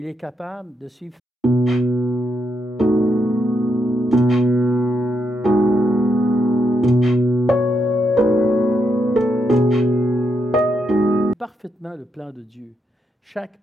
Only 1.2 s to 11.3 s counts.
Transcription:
1.44 B2
2.79 A3 D#4 F#4
4.13 B2
5.44 G#3 D#4 F#4
6.83 B2
7.49 C#5
8.17 A3 D#4 F#4 B4
9.16 A4
9.50 B2 G#4
10.54 D#5
10.89 G#3 D#4 F#4

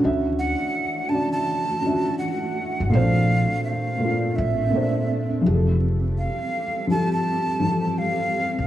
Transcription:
0.00 D2 D3 E3 A3 C#4 E4 F#4
0.05 E5
0.39 F#5
1.09 C#3 D3 F#4 A5
1.14 D5
1.32 A5
1.81 D3 C#4 F4
1.86 E5
1.91 F#4
2.18 F#5
2.80 G1
2.89 A#2 A3 C4 D4 F5
2.93 A#1 C4 C5
3.00 D4
3.64 F5
3.98 A#2 A3
4.02 D4 F4
4.36 A1 E5
4.70 A#2 A3 D4
4.76 C5
5.41 E3 F3 G3 C4 G4 A4
5.46 F1 G#4
5.54 A4
6.18 F5
6.87 F3 E4 G4 A5
6.93 A4
7.13 A5
7.60 E3 F3 G4
7.65 A4
7.98 F5
8.58 G1

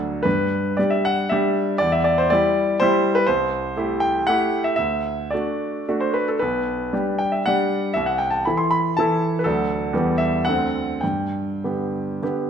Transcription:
Already playing: D2 F#3 D4 A4
0.23 G2 B4
0.77 G3 D4 G4 D5
0.90 E5
1.05 F#5
1.29 G3 D4 G4 E5
1.78 E2 D5
1.92 E5
2.04 D5
2.18 C5
2.30 G3 E4 G4 D5
2.80 G3 E4 G4 C5
3.15 B4
3.27 C2 C5
3.77 A3 E4 G4
4.00 G5
4.27 A3 E4 G4 F#5
4.64 E5
4.76 D2 E5
5.31 A3 D4 F#4 D5
5.88 A3 D4 F#4
6.00 C5
6.14 B4
6.28 A4
6.39 B1 B4
6.93 G3 D4 G4
7.19 G5
7.32 E5
7.46 G3 D4 G4 F#5
7.94 C2 E5
8.06 F#5
8.18 G5
8.30 A5
8.45 E3 E4 A4 B5
8.57 C6
8.71 B5
8.97 E3 E4 A4 A5
9.39 B4
9.44 D2 F#3 D4 A4
9.93 E2 G3 B3 G4
10.18 E5
10.45 D2 D3 C4 A4 F#5
11.01 G2 G5
11.64 D3 B3 G4
12.22 D3 B3 G4

